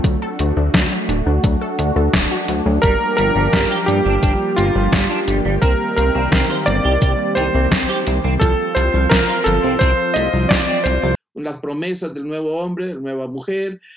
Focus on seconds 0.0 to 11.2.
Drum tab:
HH |xxxxxxxx|xxxxxxxx|xxxxxxxx|xxxxxxxx|
SD |--o---o-|--o---o-|--o---o-|--o---o-|
BD |o-o-o-o-|o-o-o-o-|o-o-o-o-|o-o-o-o-|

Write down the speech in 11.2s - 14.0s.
las promesas del nuevo hombre, de la nueva mujer,